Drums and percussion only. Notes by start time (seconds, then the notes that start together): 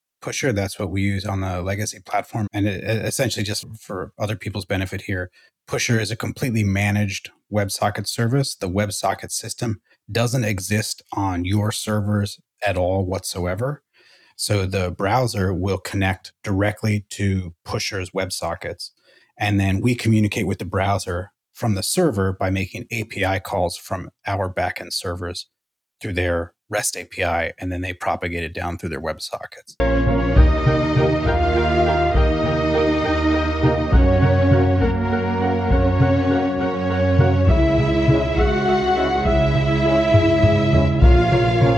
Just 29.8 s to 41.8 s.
30.06 taiko mid
30.36 taiko
30.66 taiko mid
30.96 taiko mid
31.25 taiko
32.15 taiko
32.44 taiko mid
33.63 taiko mid
33.92 taiko
34.22 taiko mid
34.51 taiko mid
34.81 taiko
35.70 taiko
36.00 taiko mid
37.18 taiko mid
37.48 taiko
37.79 taiko mid
38.08 taiko mid
38.37 taiko
39.25 taiko
39.55 taiko mid
40.14 taiko low-mid
40.43 taiko low-mid
40.73 taiko low
41.02 taiko
41.32 taiko mid
41.61 taiko mid